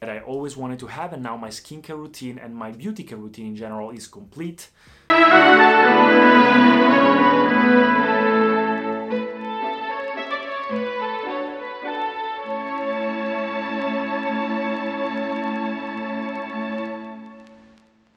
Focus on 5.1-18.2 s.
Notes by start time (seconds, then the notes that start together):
Already playing: E4 G#4 E5 E6
5.31 D2 D3 A3 D4 F#4 F#5 F#6
5.57 A4 A5 A6
5.84 D2 D3 G#3 B3 D4 E4 B4 B5
6.11 E4
6.38 C#2 C#3 A3 E4 G#4
6.64 F#4
6.90 E1 E2 G#3 C#4 D4 C#5 C#6
7.17 B3 B4 B5
7.44 A1 A2 A3 B3 C#4 E4 B4 B5
7.99 A3 C#4 A4 A5
9.09 A2 B4
9.38 A4
9.63 C#4 G4 E5
9.91 C#5
10.17 C#4 G4 E5
10.30 D5
10.44 C#5
10.71 A2 B4
11.00 A4
11.26 D4 F#4 C#5 F#5
11.56 B4
11.84 D4 F#4 A4 F#5
12.44 A2 C#4 E4 C#5 A5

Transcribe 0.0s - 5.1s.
that I always wanted to have, and now my skincare routine and my beauty care routine in general is complete.